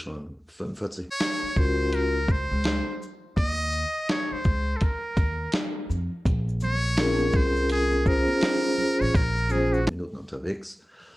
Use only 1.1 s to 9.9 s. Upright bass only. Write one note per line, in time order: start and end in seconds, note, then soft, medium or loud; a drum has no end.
1.43 muted upright bass stroke soft
1.57 2.47 C#2 medium
2.51 2.79 C#2 medium
3.37 3.83 D#2 medium
4.31 muted upright bass stroke soft
4.45 4.74 C#2 medium
5.17 5.46 D#2 medium
5.89 6.07 F2 medium
6.26 7.30 A#1 loud
7.34 8.24 C2 medium
9.01 9.12 A1 medium
9.15 9.89 A#1 loud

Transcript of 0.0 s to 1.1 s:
schon 45